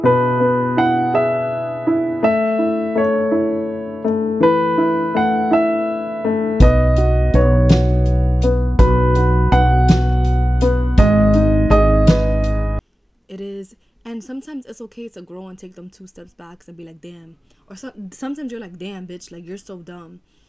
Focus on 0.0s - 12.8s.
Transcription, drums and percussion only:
6.60 kick, closed hi-hat
6.96 closed hi-hat
7.34 closed hi-hat
7.69 snare, closed hi-hat
8.06 closed hi-hat
8.42 closed hi-hat
8.79 kick, closed hi-hat
9.15 closed hi-hat
9.52 closed hi-hat
9.88 snare, closed hi-hat
10.25 closed hi-hat
10.61 closed hi-hat
10.98 kick, closed hi-hat
11.34 closed hi-hat
11.71 closed hi-hat
12.07 snare, closed hi-hat
12.44 closed hi-hat

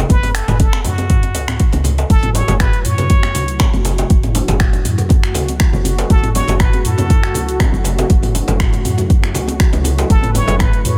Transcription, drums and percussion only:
0.09 kick, closed hi-hat, high conga, djembe bass, cabasa
0.23 open hi-hat, muted conga, djembe tone, low conga, cabasa
0.35 finger snap, open hi-hat, cabasa
0.48 closed hi-hat, mid tom, djembe slap, djembe tone, cabasa
0.60 kick, closed hi-hat, muted conga, djembe bass, cabasa
0.73 finger snap, closed hi-hat, djembe tone, cabasa
0.84 open hi-hat, high conga, low conga, cabasa
0.98 closed hi-hat, muted conga, djembe tone, cabasa
1.10 kick, closed hi-hat, mid tom, high conga, cabasa
1.23 closed hi-hat, djembe tone, cabasa
1.35 open hi-hat, djembe slap, muted conga, cabasa
1.48 finger snap, mid tom, djembe tone, cabasa
1.60 kick, closed hi-hat, cabasa
1.72 closed hi-hat, djembe slap, muted conga, djembe tone, cabasa
1.84 open hi-hat, high conga, low conga, cabasa
1.98 closed hi-hat, djembe slap, djembe tone, cabasa
2.10 kick, closed hi-hat, cabasa
2.23 closed hi-hat, mid tom, muted conga, djembe bass, cabasa
2.34 open hi-hat, djembe tone, low conga, cabasa
2.48 closed hi-hat, djembe slap, low conga, cabasa
2.60 finger snap, kick, closed hi-hat, mid tom, djembe tone, cabasa
2.73 closed hi-hat, cabasa
2.85 mid tom, open hi-hat, cabasa
2.98 closed hi-hat, muted conga, djembe tone, high conga, cabasa
3.10 kick, closed hi-hat, cabasa
3.23 finger snap, djembe tone, cabasa
3.35 open hi-hat, muted conga, high conga, cabasa
3.48 closed hi-hat, cabasa
3.59 finger snap, kick, closed hi-hat, djembe tone, low conga, cabasa
3.73 muted conga, djembe bass, cabasa
3.85 open hi-hat, djembe slap, djembe tone, high conga, cabasa
3.98 closed hi-hat, djembe slap, high conga, cabasa
4.10 kick, closed hi-hat, cabasa
4.23 closed hi-hat, mid tom, muted conga, djembe tone, djembe bass, cabasa
4.35 open hi-hat, low conga, cabasa
4.48 closed hi-hat, djembe slap, djembe tone, low conga, cabasa
4.60 finger snap, kick, closed hi-hat, mid tom, cabasa
4.73 closed hi-hat, low conga, cabasa
4.85 mid tom, open hi-hat, djembe tone, cabasa
4.98 closed hi-hat, muted conga, high conga, cabasa
5.09 kick, closed hi-hat, djembe tone, cabasa
5.23 finger snap, cabasa
5.34 open hi-hat, muted conga, djembe slap, high conga, cabasa
5.48 closed hi-hat, djembe tone, cabasa
5.60 finger snap, kick, closed hi-hat, cabasa
5.73 muted conga, djembe tone, high conga, cabasa
5.84 open hi-hat, high conga, djembe bass, cabasa
5.98 closed hi-hat, djembe slap, cabasa
6.10 kick, closed hi-hat, djembe tone, cabasa
6.23 closed hi-hat, mid tom, muted conga, djembe bass, cabasa
6.35 open hi-hat, djembe tone, low conga, cabasa
6.48 closed hi-hat, djembe slap, low conga, cabasa
6.59 finger snap, kick, closed hi-hat, mid tom, muted conga, cabasa
6.73 closed hi-hat, djembe tone, cabasa
6.85 mid tom, open hi-hat, cabasa
6.98 closed hi-hat, muted conga, high conga, djembe tone, cabasa
7.10 kick, closed hi-hat, cabasa
7.23 finger snap, cabasa
7.34 open hi-hat, muted conga, high conga, djembe tone, cabasa
7.49 closed hi-hat, cabasa
7.60 finger snap, kick, closed hi-hat, djembe tone, low conga, cabasa
7.72 muted conga, djembe bass, cabasa
7.84 open hi-hat, djembe slap, high conga, cabasa
7.98 closed hi-hat, djembe slap, high conga, djembe tone, cabasa
8.10 kick, closed hi-hat, cabasa
8.23 mid tom, open hi-hat, muted conga, djembe tone, djembe bass, cabasa
8.35 open hi-hat, low conga, cabasa
8.48 closed hi-hat, djembe slap, low conga, cabasa
8.60 finger snap, kick, closed hi-hat, mid tom, djembe tone, cabasa
8.73 closed hi-hat, low conga, cabasa
8.85 mid tom, open hi-hat, djembe tone, cabasa
8.98 closed hi-hat, muted conga, high conga, cabasa
9.10 kick, closed hi-hat, cabasa
9.22 finger snap, djembe tone, cabasa
9.34 open hi-hat, djembe slap, muted conga, high conga, cabasa
9.48 closed hi-hat, djembe tone, cabasa
9.60 finger snap, kick, closed hi-hat, cabasa
9.73 closed hi-hat, djembe slap, muted conga, high conga, cabasa
9.84 open hi-hat, high conga, djembe tone, djembe bass, cabasa
9.98 closed hi-hat, djembe slap, cabasa
10.10 kick, closed hi-hat, cabasa
10.22 closed hi-hat, mid tom, muted conga, djembe bass, cabasa
10.35 open hi-hat, djembe tone, low conga, cabasa
10.48 closed hi-hat, djembe slap, low conga, cabasa
10.59 finger snap, kick, closed hi-hat, mid tom, djembe tone, cabasa
10.73 closed hi-hat, cabasa
10.85 mid tom, open hi-hat, cabasa

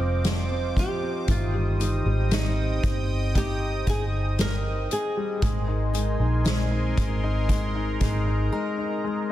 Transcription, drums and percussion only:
0.24 snare, closed hi-hat
0.77 kick, closed hi-hat
1.28 kick, closed hi-hat
1.81 closed hi-hat
2.31 snare, closed hi-hat
2.83 kick, closed hi-hat
3.35 kick, closed hi-hat
3.87 kick, closed hi-hat
4.39 snare, closed hi-hat
4.91 closed hi-hat
5.42 kick, closed hi-hat
5.95 closed hi-hat
6.45 snare, closed hi-hat
6.97 kick, closed hi-hat
7.49 kick, closed hi-hat
8.01 kick, closed hi-hat

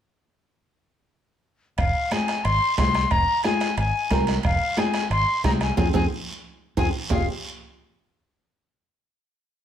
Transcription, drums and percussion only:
1.78 bombo low, bombo rim, high conga, high timbale, long guiro
2.11 bombo rim, high conga, high timbale, short guiro
2.28 bombo rim, high timbale, short guiro
2.45 bombo rim, high conga, high timbale, long guiro
2.78 bombo low, bombo rim, high conga, high timbale, low timbale, short guiro
2.95 bombo rim, high timbale, short guiro
3.11 bombo low, bombo rim, high conga, high timbale, long guiro
3.44 bombo rim, high conga, high timbale, short guiro
3.60 bombo rim, high timbale, short guiro
3.77 bombo rim, high conga, high timbale, long guiro
4.11 bombo low, bombo rim, high conga, high timbale, low timbale, short guiro
4.27 bombo rim, high timbale, short guiro
4.43 bombo low, bombo rim, high conga, high timbale, long guiro
4.77 bombo rim, high conga, high timbale, short guiro
4.94 bombo rim, high timbale, short guiro
5.11 bombo rim, high conga, high timbale, long guiro
5.44 bombo low, bombo rim, high conga, high timbale, low timbale, short guiro
5.61 bombo rim, high timbale, short guiro
5.77 bombo low, low conga, high timbale, long guiro
5.94 bombo low, low conga, high timbale, long guiro
6.77 bombo low, low conga, high timbale, long guiro
7.10 bombo low, low conga, low timbale, long guiro

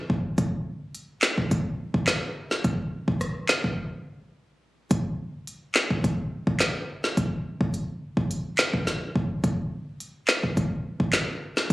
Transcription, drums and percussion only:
0.10 kick
0.38 kick, closed hi-hat
0.95 closed hi-hat
1.23 snare, clap
1.38 kick
1.51 kick, closed hi-hat
1.94 kick
2.07 snare, clap, closed hi-hat
2.51 snare
2.64 kick, closed hi-hat
3.08 kick
3.21 cross-stick, closed hi-hat
3.49 snare, clap
3.64 kick
4.91 kick, closed hi-hat
5.47 closed hi-hat
5.75 snare, clap
5.91 kick
6.04 kick, closed hi-hat
6.47 kick
6.60 snare, clap, closed hi-hat
7.04 snare
7.17 kick, closed hi-hat
7.61 kick
7.74 closed hi-hat
8.17 kick
8.31 closed hi-hat
8.59 snare, clap
8.74 kick
8.87 snare, closed hi-hat
9.16 kick
9.44 kick, closed hi-hat
10.00 closed hi-hat
10.28 snare, clap
10.43 kick
10.57 kick, closed hi-hat
11.00 kick
11.13 snare, clap, closed hi-hat
11.57 snare

